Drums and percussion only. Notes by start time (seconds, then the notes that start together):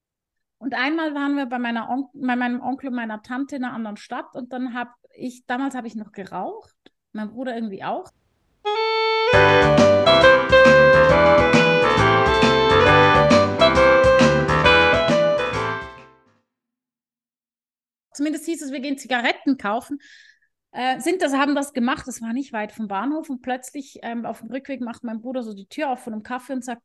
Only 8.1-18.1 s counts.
9.33 kick, closed hi-hat
9.48 snare
9.62 kick, closed hi-hat
9.77 finger snap, snare, closed hi-hat
10.06 closed hi-hat
10.14 closed hi-hat
10.21 kick, closed hi-hat
10.49 kick, closed hi-hat
10.57 closed hi-hat
10.64 finger snap, snare, closed hi-hat
10.93 kick, closed hi-hat
11.02 snare
11.09 kick, closed hi-hat
11.24 snare
11.38 kick, closed hi-hat
11.53 finger snap, snare, closed hi-hat
11.82 closed hi-hat
11.90 closed hi-hat
11.97 kick, closed hi-hat
12.26 kick, closed hi-hat
12.34 closed hi-hat
12.42 finger snap, snare, closed hi-hat
12.69 kick, closed hi-hat
12.79 snare
12.86 kick, closed hi-hat
13.01 snare
13.15 kick, closed hi-hat
13.30 finger snap, snare, closed hi-hat
13.59 closed hi-hat
13.75 kick, closed hi-hat
14.03 kick, closed hi-hat
14.19 finger snap, snare, closed hi-hat
14.48 kick, closed hi-hat
14.58 snare
14.64 kick, closed hi-hat
14.79 snare
14.93 kick, closed hi-hat
15.08 finger snap, snare, closed hi-hat
15.38 closed hi-hat
15.46 closed hi-hat
15.53 kick, closed hi-hat
15.81 kick, closed hi-hat
15.89 closed hi-hat
15.98 finger snap, snare
16.26 snare
16.34 snare